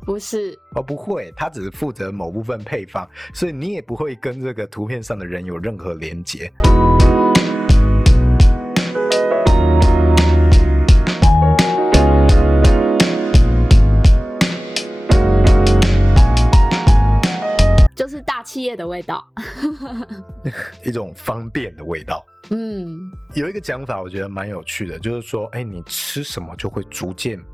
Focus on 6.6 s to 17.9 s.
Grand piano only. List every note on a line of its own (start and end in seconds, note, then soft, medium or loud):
6.63 6.91 E3 medium
6.63 6.91 G#3 medium
6.63 6.92 B3 medium
6.63 6.92 D#4 medium
6.63 6.93 F#4 medium
6.98 8.06 E3 loud
6.98 8.06 G#3 medium
6.98 8.07 B3 medium
6.98 8.07 D#4 medium
6.98 8.07 F#4 loud
8.95 9.11 G#4 medium
8.95 9.09 B4 medium
9.10 9.29 B4 medium
9.10 9.29 D#5 medium
9.31 9.64 C#5 medium
9.31 9.64 E5 medium
9.45 9.73 F#3 medium
9.45 9.74 A#3 medium
9.45 9.74 C#4 medium
9.45 9.75 D#4 medium
9.45 9.75 F4 medium
9.80 10.88 F#3 loud
9.80 10.88 A#3 medium
9.80 10.89 C#4 medium
9.80 10.89 D#4 medium
9.80 10.90 F4 loud
11.42 11.56 A#4 medium
11.42 11.57 C#5 medium
11.58 11.75 F#4 medium
11.58 11.76 A#4 medium
11.77 11.93 D#4 medium
11.77 12.11 F#4 medium
11.92 12.22 G#3 loud
11.92 12.22 B3 medium
11.92 12.22 C#4 medium
11.92 12.23 D#4 medium
11.92 12.23 F4 loud
12.28 12.56 G#3 medium
12.28 12.56 B3 medium
12.28 12.57 C#4 medium
12.28 12.57 D#4 medium
12.28 12.57 F4 medium
12.62 13.70 G#3 medium
12.62 13.70 B3 medium
12.62 13.71 C#4 medium
12.62 13.71 D#4 medium
12.62 13.72 F4 loud
15.09 15.38 G#3 medium
15.09 15.38 A#3 medium
15.09 15.38 C#4 medium
15.09 15.39 D#4 medium
15.09 15.39 F#4 loud
15.44 16.52 G#3 medium
15.44 16.53 A#3 medium
15.44 16.53 C#4 medium
15.44 16.53 D#4 medium
15.44 16.54 F#4 loud
16.16 16.50 G#5 medium
16.53 16.85 A#5 medium
16.87 17.20 G#5 medium
17.23 17.41 F#5 medium
17.42 17.57 D#5 medium
17.59 17.87 D#5 medium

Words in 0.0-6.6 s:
不是，哦，不会，他只是负责某部分配方，所以你也不会跟这个图片上的人有任何连结。